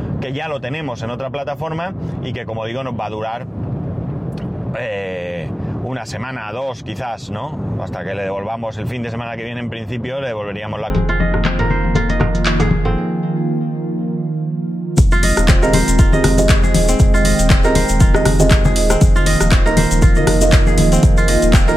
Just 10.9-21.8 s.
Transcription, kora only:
Already playing: C4 F4 G#4 D#5
11.09 F4
11.20 D#5
11.45 C4
11.59 A#4
11.70 C5
11.96 F4
12.10 D#5
12.60 G#4
12.85 C4
15.12 F4
15.23 D#5
15.49 C4
15.63 A#4
15.74 C5
15.99 F4
16.13 D#5
16.63 G#4
16.89 C4
17.14 F4
17.25 D#5
17.50 C4
17.64 A#4
17.75 C5
18.01 F4
18.15 D#5
18.65 G#4
18.90 C4
19.16 F4
19.26 D#5
19.52 C4
19.66 A#4
19.77 C5
20.02 F4
20.17 D#5
20.67 G#4
20.92 C4
21.18 F4
21.28 D#5
21.54 C4
21.68 A#4

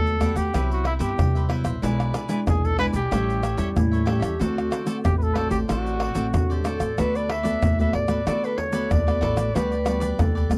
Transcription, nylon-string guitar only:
Already playing: D3 A3 B3 F#4
0.20 A3 B3 F#4
0.53 C3 F#3 E4
0.99 B3 E4
1.17 G2
1.48 F#3 B3 E4
1.82 B2 G#3 D4 E4
2.28 G#3 D4 E4
2.47 B2
2.78 G#3 D4 E4
3.11 A2 G3 C#4 E4
3.57 G3 C#4 E4
3.76 E3
4.06 G3 C#4 E4
4.39 D3 A3 C4 F#4
4.85 A3 C4 F#4
5.04 A2
5.35 A3 C4 F#4
5.68 D3 A3 C4 F#4
6.15 A3 C4 F#4
6.33 A2
6.65 A3 C4 F#4
6.97 D3 A3 B3 F#4
7.43 A3 B3 F#4
7.62 A2
7.79 A3 B3 F#4
8.08 A3 B3 F#4
8.26 D3 A3 B3 F#4
8.71 A3 B3 F#4
8.90 A2
9.06 A3 B3 F#4
9.54 D3 G3 B3 F#4
9.85 G3 B3 F#4
10.19 D3
10.50 G3 B3 F#4

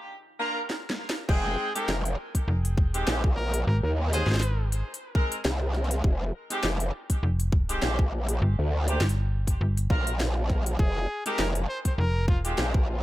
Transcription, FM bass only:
2.48 F1
3.67 G#1
4.27 G#1
7.23 F1
8.42 G1
9.01 G1
9.61 G1
11.98 F1

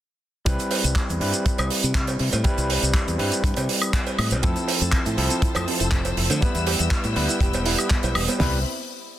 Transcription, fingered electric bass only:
0.46 C2
0.84 C2
1.09 E2
1.21 G2
1.59 C2
1.84 C3
2.20 C3
2.33 A2
2.45 muted fingered electric bass stroke
2.58 C2
2.83 C2
3.08 E2
3.19 G2
3.44 G2
3.57 C3
4.19 A2
4.31 C2
4.44 F2
4.81 F2
5.06 A2
5.18 C2
5.42 muted fingered electric bass stroke
5.56 F2
5.80 F1
6.17 F1
6.30 D3
6.55 E2
6.80 E2
7.04 A2
7.16 D2
7.41 E1
8.04 B1
8.15 E1
8.40 C2

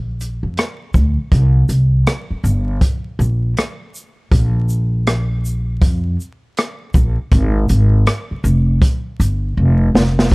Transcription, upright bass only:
Already playing: A#1
0.43 F2
0.95 D2
1.32 C2
1.69 C2
2.30 muted upright bass stroke
2.44 G1
3.19 A#1
4.32 A#1
5.82 F2
6.95 A#1
7.32 G#1
7.70 G#1
8.31 muted upright bass stroke
8.44 F1
9.20 G1
9.57 F1
9.95 F1

